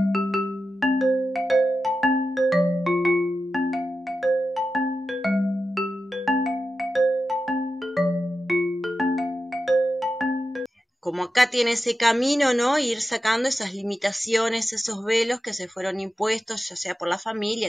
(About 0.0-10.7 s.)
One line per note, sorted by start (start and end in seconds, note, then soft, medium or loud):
0.00 0.16 G3 medium
0.00 0.34 E5 medium
0.15 0.33 G4 medium
0.34 0.68 G4 medium
0.82 1.17 C4 medium
1.01 1.49 C5 medium
1.36 1.85 F5 medium
1.50 1.84 C5 medium
1.50 2.03 E5 medium
1.85 2.37 A5 medium
2.03 2.18 C4 medium
2.37 2.86 C5 medium
2.52 2.86 F3 medium
2.52 3.05 D5 medium
2.86 3.04 F4 medium
3.05 3.39 F4 medium
3.54 3.88 C4 medium
3.73 4.06 F5 medium
4.07 4.56 F5 medium
4.23 4.56 C5 medium
4.56 5.09 A5 medium
4.75 4.90 C4 medium
5.09 5.58 B4 medium
5.24 5.58 G3 medium
5.24 5.77 E5 medium
5.77 6.11 G4 medium
6.12 6.46 B4 medium
6.28 6.61 C4 medium
6.46 6.78 F5 medium
6.80 7.29 F5 medium
6.95 7.48 C5 medium
7.30 7.82 A5 medium
7.48 7.63 C4 medium
7.82 8.31 A4 medium
7.97 8.31 F3 medium
7.97 8.50 D5 medium
8.50 8.84 F4 medium
8.84 9.18 A4 medium
9.00 9.34 C4 medium
9.18 9.51 F5 medium
9.52 10.02 F5 medium
9.68 10.21 C5 medium
10.02 10.55 A5 medium
10.21 10.36 C4 medium
10.55 10.66 B4 medium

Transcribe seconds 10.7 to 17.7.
como acá tiene ese camino, ¿no? Ir sacando esas limitaciones, esos velos que se fueron impuestos, ya sea por la familia,